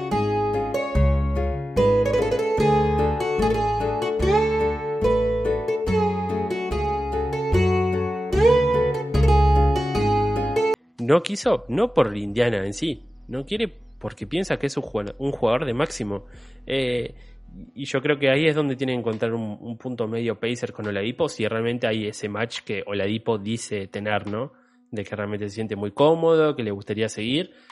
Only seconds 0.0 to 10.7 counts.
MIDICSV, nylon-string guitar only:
0, 0, Header, 1, 2, 480
1, 0, Start_track
1, 0, Key_signature, 3, "minor"
1, 0, Tempo, 819672
1, 558, Time_signature, 2, 2, 24, 8
1, 2947, Tempo, 841515
1, 3907, Tempo, 808625
1, 6296, End_track
2, 0, Start_track
2, 0, Title_t, "Nylon-string guitar"
2, 0, Program_c, 0, 24
2, 0, Note_on_c, 0, 61, 37
2, 0, Note_on_c, 0, 65, 34
2, 0, Note_on_c, 0, 68, 41
2, 67, Note_on_c, 0, 56, 47
2, 216, Note_off_c, 0, 61, 0
2, 217, Note_off_c, 0, 65, 0
2, 218, Note_off_c, 0, 68, 0
2, 313, Note_on_c, 0, 61, 42
2, 316, Note_on_c, 0, 65, 37
2, 318, Note_on_c, 0, 68, 41
2, 542, Note_off_c, 0, 56, 0
2, 557, Note_on_c, 0, 49, 58
2, 703, Note_off_c, 0, 61, 0
2, 704, Note_off_c, 0, 65, 0
2, 705, Note_off_c, 0, 68, 0
2, 793, Note_on_c, 0, 61, 41
2, 797, Note_on_c, 0, 65, 36
2, 799, Note_on_c, 0, 68, 47
2, 1025, Note_off_c, 0, 49, 0
2, 1038, Note_on_c, 0, 56, 57
2, 1178, Note_off_c, 0, 61, 0
2, 1179, Note_off_c, 0, 65, 0
2, 1181, Note_off_c, 0, 68, 0
2, 1274, Note_on_c, 0, 61, 39
2, 1277, Note_on_c, 0, 65, 39
2, 1279, Note_on_c, 0, 68, 45
2, 1464, Note_off_c, 0, 61, 0
2, 1465, Note_off_c, 0, 65, 0
2, 1467, Note_off_c, 0, 68, 0
2, 1498, Note_off_c, 0, 56, 0
2, 1507, Note_on_c, 0, 50, 56
2, 1746, Note_on_c, 0, 62, 43
2, 1748, Note_on_c, 0, 66, 39
2, 1750, Note_on_c, 0, 69, 49
2, 1972, Note_off_c, 0, 50, 0
2, 1986, Note_on_c, 0, 57, 55
2, 2130, Note_off_c, 0, 62, 0
2, 2132, Note_off_c, 0, 66, 0
2, 2132, Note_off_c, 0, 69, 0
2, 2225, Note_on_c, 0, 62, 42
2, 2228, Note_on_c, 0, 66, 42
2, 2231, Note_on_c, 0, 69, 51
2, 2447, Note_off_c, 0, 57, 0
2, 2460, Note_on_c, 0, 50, 60
2, 2603, Note_off_c, 0, 62, 0
2, 2605, Note_off_c, 0, 66, 0
2, 2607, Note_off_c, 0, 69, 0
2, 2692, Note_on_c, 0, 62, 38
2, 2696, Note_on_c, 0, 66, 35
2, 2699, Note_on_c, 0, 69, 44
2, 2929, Note_off_c, 0, 50, 0
2, 2936, Note_on_c, 0, 57, 46
2, 3088, Note_off_c, 0, 62, 0
2, 3090, Note_off_c, 0, 66, 0
2, 3091, Note_off_c, 0, 69, 0
2, 3183, Note_on_c, 0, 62, 37
2, 3185, Note_on_c, 0, 66, 33
2, 3188, Note_on_c, 0, 69, 40
2, 3379, Note_off_c, 0, 62, 0
2, 3380, Note_off_c, 0, 66, 0
2, 3381, Note_off_c, 0, 69, 0
2, 3412, Note_off_c, 0, 57, 0
2, 3422, Note_on_c, 0, 54, 53
2, 3665, Note_on_c, 0, 61, 37
2, 3667, Note_on_c, 0, 57, 41
2, 3669, Note_on_c, 0, 66, 35
2, 3887, Note_off_c, 0, 54, 0
2, 3904, Note_on_c, 0, 49, 51
2, 4047, Note_off_c, 0, 61, 0
2, 4049, Note_off_c, 0, 57, 0
2, 4049, Note_off_c, 0, 66, 0
2, 4147, Note_on_c, 0, 61, 39
2, 4151, Note_on_c, 0, 66, 34
2, 4152, Note_on_c, 0, 69, 45
2, 4373, Note_off_c, 0, 49, 0
2, 4393, Note_on_c, 0, 54, 57
2, 4532, Note_off_c, 0, 61, 0
2, 4533, Note_off_c, 0, 66, 0
2, 4534, Note_off_c, 0, 69, 0
2, 4625, Note_on_c, 0, 61, 43
2, 4628, Note_on_c, 0, 66, 36
2, 4630, Note_on_c, 0, 69, 42
2, 4853, Note_off_c, 0, 54, 0
2, 4868, Note_on_c, 0, 49, 51
2, 5007, Note_off_c, 0, 61, 0
2, 5009, Note_off_c, 0, 66, 0
2, 5011, Note_off_c, 0, 69, 0
2, 5106, Note_on_c, 0, 61, 43
2, 5108, Note_on_c, 0, 66, 41
2, 5111, Note_on_c, 0, 69, 49
2, 5300, Note_off_c, 0, 61, 0
2, 5301, Note_off_c, 0, 66, 0
2, 5302, Note_off_c, 0, 69, 0
2, 5334, Note_off_c, 0, 49, 0
2, 5348, Note_on_c, 0, 49, 59
2, 5591, Note_on_c, 0, 61, 43
2, 5594, Note_on_c, 0, 68, 46
2, 5595, Note_on_c, 0, 65, 40
2, 5815, Note_off_c, 0, 49, 0
2, 5831, Note_on_c, 0, 56, 54
2, 5973, Note_off_c, 0, 61, 0
2, 5974, Note_off_c, 0, 65, 0
2, 5975, Note_off_c, 0, 68, 0
2, 6068, Note_on_c, 0, 61, 47
2, 6069, Note_on_c, 0, 65, 42
2, 6072, Note_on_c, 0, 68, 50
2, 6293, Note_off_c, 0, 56, 0
2, 6296, Note_off_c, 0, 61, 0
2, 6296, Note_off_c, 0, 65, 0
2, 6296, Note_off_c, 0, 68, 0
2, 6296, End_track
0, 0, End_of_file